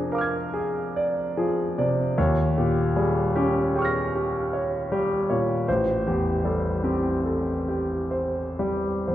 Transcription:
0, 0, Header, 1, 2, 480
1, 0, Start_track
1, 0, Tempo, 841515
1, 547, Tempo, 805369
1, 1272, Time_signature, 9, 3, 24, 8
1, 1507, Tempo, 774194
1, 3907, Tempo, 837989
1, 4867, Tempo, 964630
1, 5378, End_track
2, 0, Start_track
2, 0, Title_t, "Grand piano"
2, 0, Program_c, 0, 0
2, 0, Control_c, 0, 64, 127
2, 0, Note_on_c, 0, 41, 49
2, 0, Note_on_c, 0, 48, 42
2, 0, Note_on_c, 0, 53, 45
2, 0, Note_on_c, 0, 62, 46
2, 0, Note_on_c, 0, 68, 49
2, 0, Note_on_c, 0, 70, 40
2, 0, Note_on_c, 0, 74, 43
2, 67, Note_on_c, 0, 77, 34
2, 68, Note_off_c, 0, 70, 0
2, 68, Note_on_c, 0, 70, 38
2, 85, Note_on_c, 0, 86, 32
2, 104, Note_on_c, 0, 89, 33
2, 120, Note_on_c, 0, 92, 34
2, 212, Note_off_c, 0, 62, 0
2, 212, Note_off_c, 0, 68, 0
2, 306, Note_on_c, 0, 68, 47
2, 308, Note_off_c, 0, 70, 0
2, 550, Note_off_c, 0, 74, 0
2, 550, Note_on_c, 0, 74, 48
2, 695, Note_off_c, 0, 68, 0
2, 794, Note_off_c, 0, 53, 0
2, 794, Note_on_c, 0, 53, 50
2, 794, Note_on_c, 0, 68, 46
2, 939, Note_off_c, 0, 74, 0
2, 1038, Note_off_c, 0, 48, 0
2, 1038, Note_on_c, 0, 48, 43
2, 1039, Note_on_c, 0, 74, 45
2, 1177, Note_off_c, 0, 53, 0
2, 1177, Note_off_c, 0, 68, 0
2, 1248, Note_off_c, 0, 41, 0
2, 1248, Note_off_c, 0, 77, 0
2, 1257, Note_off_c, 0, 86, 0
2, 1267, Note_off_c, 0, 89, 0
2, 1274, Note_off_c, 0, 48, 0
2, 1274, Note_on_c, 0, 39, 55
2, 1274, Note_on_c, 0, 73, 51
2, 1275, Note_off_c, 0, 74, 0
2, 1276, Note_off_c, 0, 92, 0
2, 1281, Control_c, 0, 64, 0
2, 1359, Control_c, 0, 64, 127
2, 1512, Note_on_c, 0, 46, 43
2, 1512, Note_on_c, 0, 67, 44
2, 1652, Note_off_c, 0, 73, 0
2, 1749, Note_on_c, 0, 68, 42
2, 1752, Note_on_c, 0, 55, 47
2, 1894, Note_off_c, 0, 46, 0
2, 1894, Note_off_c, 0, 67, 0
2, 1989, Note_off_c, 0, 68, 0
2, 1994, Note_on_c, 0, 67, 50
2, 1997, Note_on_c, 0, 61, 50
2, 2137, Note_off_c, 0, 55, 0
2, 2242, Note_on_c, 0, 68, 43
2, 2243, Note_on_c, 0, 79, 33
2, 2261, Note_on_c, 0, 85, 38
2, 2281, Note_on_c, 0, 89, 37
2, 2299, Note_on_c, 0, 94, 37
2, 2382, Note_off_c, 0, 67, 0
2, 2384, Note_off_c, 0, 61, 0
2, 2480, Note_off_c, 0, 68, 0
2, 2488, Note_on_c, 0, 67, 45
2, 2724, Note_on_c, 0, 73, 40
2, 2863, Note_off_c, 0, 67, 0
2, 2962, Note_on_c, 0, 55, 43
2, 2963, Note_on_c, 0, 67, 52
2, 3104, Note_off_c, 0, 73, 0
2, 3198, Note_on_c, 0, 73, 45
2, 3201, Note_on_c, 0, 46, 42
2, 3343, Note_off_c, 0, 55, 0
2, 3343, Note_off_c, 0, 67, 0
2, 3409, Note_off_c, 0, 39, 0
2, 3413, Note_off_c, 0, 79, 0
2, 3422, Note_off_c, 0, 85, 0
2, 3432, Note_off_c, 0, 89, 0
2, 3434, Note_off_c, 0, 73, 0
2, 3436, Note_off_c, 0, 46, 0
2, 3438, Note_on_c, 0, 72, 46
2, 3441, Note_off_c, 0, 94, 0
2, 3442, Control_c, 0, 64, 0
2, 3442, Note_on_c, 0, 33, 55
2, 3520, Control_c, 0, 64, 127
2, 3677, Note_on_c, 0, 40, 41
2, 3679, Note_on_c, 0, 67, 41
2, 3812, Note_off_c, 0, 72, 0
2, 3910, Note_on_c, 0, 55, 40
2, 3911, Note_on_c, 0, 69, 34
2, 4045, Note_off_c, 0, 40, 0
2, 4046, Note_off_c, 0, 67, 0
2, 4135, Note_on_c, 0, 60, 44
2, 4135, Note_on_c, 0, 67, 46
2, 4137, Note_off_c, 0, 69, 0
2, 4278, Note_off_c, 0, 55, 0
2, 4375, Note_on_c, 0, 69, 32
2, 4519, Note_off_c, 0, 60, 0
2, 4519, Note_off_c, 0, 67, 0
2, 4617, Note_off_c, 0, 69, 0
2, 4620, Note_on_c, 0, 67, 38
2, 4863, Note_on_c, 0, 72, 32
2, 5003, Note_off_c, 0, 67, 0
2, 5103, Note_on_c, 0, 55, 39
2, 5103, Note_on_c, 0, 67, 36
2, 5243, Note_off_c, 0, 72, 0
2, 5344, Note_on_c, 0, 40, 32
2, 5344, Note_on_c, 0, 72, 34
2, 5378, Note_off_c, 0, 33, 0
2, 5378, Note_off_c, 0, 40, 0
2, 5378, Note_off_c, 0, 55, 0
2, 5378, Note_off_c, 0, 67, 0
2, 5378, Note_off_c, 0, 72, 0
2, 5378, End_track
0, 0, End_of_file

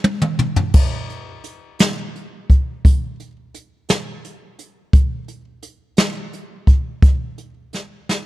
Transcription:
0, 0, Header, 1, 2, 480
1, 0, Start_track
1, 0, Tempo, 699301
1, 513, Time_signature, 6, 3, 24, 8
1, 5669, End_track
2, 0, Start_track
2, 0, Title_t, "Drums"
2, 28, Note_on_c, 9, 48, 69
2, 97, Note_off_c, 9, 48, 0
2, 148, Note_on_c, 9, 47, 71
2, 217, Note_off_c, 9, 47, 0
2, 267, Note_on_c, 9, 45, 77
2, 335, Note_off_c, 9, 45, 0
2, 386, Note_on_c, 9, 43, 76
2, 454, Note_off_c, 9, 43, 0
2, 506, Note_on_c, 9, 49, 78
2, 509, Note_on_c, 9, 36, 101
2, 575, Note_off_c, 9, 49, 0
2, 578, Note_off_c, 9, 36, 0
2, 752, Note_on_c, 9, 42, 45
2, 821, Note_off_c, 9, 42, 0
2, 988, Note_on_c, 9, 42, 68
2, 1056, Note_off_c, 9, 42, 0
2, 1230, Note_on_c, 9, 42, 92
2, 1238, Note_on_c, 9, 38, 105
2, 1298, Note_off_c, 9, 42, 0
2, 1306, Note_off_c, 9, 38, 0
2, 1479, Note_on_c, 9, 42, 45
2, 1548, Note_off_c, 9, 42, 0
2, 1714, Note_on_c, 9, 36, 71
2, 1716, Note_on_c, 9, 42, 58
2, 1782, Note_off_c, 9, 36, 0
2, 1784, Note_off_c, 9, 42, 0
2, 1955, Note_on_c, 9, 36, 98
2, 1957, Note_on_c, 9, 42, 83
2, 2024, Note_off_c, 9, 36, 0
2, 2026, Note_off_c, 9, 42, 0
2, 2195, Note_on_c, 9, 42, 46
2, 2264, Note_off_c, 9, 42, 0
2, 2433, Note_on_c, 9, 42, 65
2, 2501, Note_off_c, 9, 42, 0
2, 2668, Note_on_c, 9, 42, 103
2, 2676, Note_on_c, 9, 38, 108
2, 2737, Note_off_c, 9, 42, 0
2, 2745, Note_off_c, 9, 38, 0
2, 2914, Note_on_c, 9, 42, 52
2, 2982, Note_off_c, 9, 42, 0
2, 3149, Note_on_c, 9, 42, 61
2, 3217, Note_off_c, 9, 42, 0
2, 3386, Note_on_c, 9, 36, 102
2, 3387, Note_on_c, 9, 42, 85
2, 3455, Note_off_c, 9, 36, 0
2, 3456, Note_off_c, 9, 42, 0
2, 3625, Note_on_c, 9, 42, 54
2, 3694, Note_off_c, 9, 42, 0
2, 3862, Note_on_c, 9, 42, 69
2, 3930, Note_off_c, 9, 42, 0
2, 4097, Note_on_c, 9, 42, 98
2, 4105, Note_on_c, 9, 38, 103
2, 4166, Note_off_c, 9, 42, 0
2, 4174, Note_off_c, 9, 38, 0
2, 4345, Note_on_c, 9, 42, 50
2, 4414, Note_off_c, 9, 42, 0
2, 4580, Note_on_c, 9, 36, 71
2, 4582, Note_on_c, 9, 42, 58
2, 4649, Note_off_c, 9, 36, 0
2, 4651, Note_off_c, 9, 42, 0
2, 4822, Note_on_c, 9, 36, 102
2, 4822, Note_on_c, 9, 42, 83
2, 4890, Note_off_c, 9, 36, 0
2, 4891, Note_off_c, 9, 42, 0
2, 5065, Note_on_c, 9, 42, 45
2, 5134, Note_off_c, 9, 42, 0
2, 5306, Note_on_c, 9, 42, 58
2, 5315, Note_on_c, 9, 38, 32
2, 5374, Note_off_c, 9, 42, 0
2, 5383, Note_off_c, 9, 38, 0
2, 5555, Note_on_c, 9, 38, 55
2, 5623, Note_off_c, 9, 38, 0
2, 5669, End_track
0, 0, End_of_file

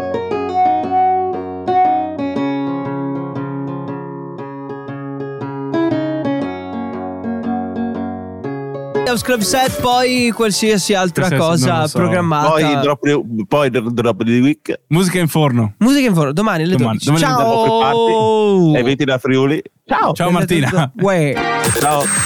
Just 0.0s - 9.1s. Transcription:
0, 0, Header, 1, 2, 480
1, 0, Start_track
1, 0, Key_signature, 6, "major"
1, 0, Tempo, 507614
1, 301, Time_signature, 4, 2, 24, 8
1, 8572, End_track
2, 0, Start_track
2, 0, Title_t, "Steel-string acoustic guitar"
2, 0, Program_c, 0, 25
2, 0, Note_on_c, 0, 42, 71
2, 0, Note_on_c, 0, 58, 49
2, 0, Note_on_c, 0, 73, 98
2, 131, Note_on_c, 0, 70, 95
2, 139, Note_off_c, 0, 73, 0
2, 281, Note_off_c, 0, 58, 0
2, 291, Note_off_c, 0, 42, 0
2, 291, Note_on_c, 0, 68, 98
2, 296, Note_off_c, 0, 70, 0
2, 302, Note_on_c, 0, 42, 69
2, 459, Note_off_c, 0, 68, 0
2, 459, Note_on_c, 0, 66, 95
2, 614, Note_on_c, 0, 63, 89
2, 620, Note_off_c, 0, 66, 0
2, 771, Note_off_c, 0, 42, 0
2, 777, Note_off_c, 0, 63, 0
2, 782, Note_on_c, 0, 42, 78
2, 786, Note_on_c, 0, 66, 103
2, 1245, Note_off_c, 0, 42, 0
2, 1257, Note_on_c, 0, 42, 81
2, 1263, Note_off_c, 0, 66, 0
2, 1268, Note_on_c, 0, 70, 53
2, 1570, Note_on_c, 0, 61, 48
2, 1579, Note_off_c, 0, 70, 0
2, 1583, Note_on_c, 0, 66, 105
2, 1739, Note_off_c, 0, 42, 0
2, 1739, Note_off_c, 0, 61, 0
2, 1742, Note_off_c, 0, 66, 0
2, 1743, Note_on_c, 0, 63, 97
2, 1748, Note_on_c, 0, 42, 77
2, 2061, Note_off_c, 0, 63, 0
2, 2065, Note_on_c, 0, 61, 96
2, 2219, Note_off_c, 0, 61, 0
2, 2224, Note_off_c, 0, 42, 0
2, 2227, Note_on_c, 0, 49, 71
2, 2232, Note_on_c, 0, 61, 118
2, 2522, Note_on_c, 0, 53, 49
2, 2691, Note_off_c, 0, 49, 0
2, 2695, Note_on_c, 0, 49, 78
2, 2977, Note_off_c, 0, 53, 0
2, 2981, Note_on_c, 0, 53, 46
2, 3167, Note_off_c, 0, 49, 0
2, 3171, Note_on_c, 0, 49, 83
2, 3173, Note_off_c, 0, 53, 0
2, 3177, Note_on_c, 0, 53, 52
2, 3461, Note_off_c, 0, 53, 0
2, 3473, Note_on_c, 0, 53, 53
2, 3656, Note_off_c, 0, 49, 0
2, 3665, Note_off_c, 0, 61, 0
2, 3665, Note_on_c, 0, 49, 75
2, 4119, Note_off_c, 0, 53, 0
2, 4120, Note_off_c, 0, 49, 0
2, 4143, Note_on_c, 0, 49, 72
2, 4148, Note_on_c, 0, 68, 49
2, 4426, Note_off_c, 0, 68, 0
2, 4438, Note_on_c, 0, 68, 55
2, 4602, Note_off_c, 0, 49, 0
2, 4613, Note_on_c, 0, 49, 82
2, 4906, Note_off_c, 0, 68, 0
2, 4917, Note_on_c, 0, 68, 50
2, 5097, Note_off_c, 0, 49, 0
2, 5104, Note_off_c, 0, 68, 0
2, 5113, Note_on_c, 0, 49, 84
2, 5119, Note_on_c, 0, 68, 58
2, 5399, Note_off_c, 0, 68, 0
2, 5411, Note_on_c, 0, 68, 51
2, 5423, Note_on_c, 0, 64, 112
2, 5576, Note_off_c, 0, 49, 0
2, 5582, Note_off_c, 0, 64, 0
2, 5586, Note_on_c, 0, 49, 77
2, 5587, Note_on_c, 0, 63, 94
2, 5902, Note_off_c, 0, 63, 0
2, 5907, Note_on_c, 0, 61, 99
2, 6041, Note_off_c, 0, 49, 0
2, 6047, Note_off_c, 0, 68, 0
2, 6055, Note_off_c, 0, 61, 0
2, 6066, Note_on_c, 0, 61, 106
2, 6071, Note_on_c, 0, 42, 77
2, 6361, Note_on_c, 0, 58, 52
2, 6543, Note_off_c, 0, 42, 0
2, 6554, Note_on_c, 0, 42, 86
2, 6832, Note_off_c, 0, 58, 0
2, 6843, Note_on_c, 0, 58, 50
2, 7014, Note_off_c, 0, 42, 0
2, 7023, Note_off_c, 0, 58, 0
2, 7025, Note_on_c, 0, 42, 84
2, 7034, Note_on_c, 0, 58, 57
2, 7317, Note_off_c, 0, 58, 0
2, 7334, Note_on_c, 0, 58, 55
2, 7502, Note_off_c, 0, 42, 0
2, 7502, Note_off_c, 0, 61, 0
2, 7511, Note_off_c, 0, 58, 0
2, 7512, Note_on_c, 0, 42, 79
2, 7522, Note_on_c, 0, 58, 49
2, 7968, Note_off_c, 0, 58, 0
2, 7975, Note_off_c, 0, 42, 0
2, 7979, Note_on_c, 0, 49, 73
2, 7983, Note_on_c, 0, 68, 53
2, 8268, Note_on_c, 0, 73, 52
2, 8447, Note_off_c, 0, 49, 0
2, 8451, Note_off_c, 0, 68, 0
2, 8458, Note_on_c, 0, 49, 80
2, 8463, Note_on_c, 0, 68, 105
2, 8572, Note_off_c, 0, 49, 0
2, 8572, Note_off_c, 0, 68, 0
2, 8572, Note_off_c, 0, 73, 0
2, 8572, End_track
0, 0, End_of_file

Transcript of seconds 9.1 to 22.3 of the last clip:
House Club Set, poi qualsiasi altra Qualsiasi, cosa so. programmata. Poi drop, di- poi drop di week. Musica in forno. Musica in foro, domani alle Domani- 12. domani ciao. Party. Eventi da Friuli. Ciao. Ciao Martina. Uè. Ciao.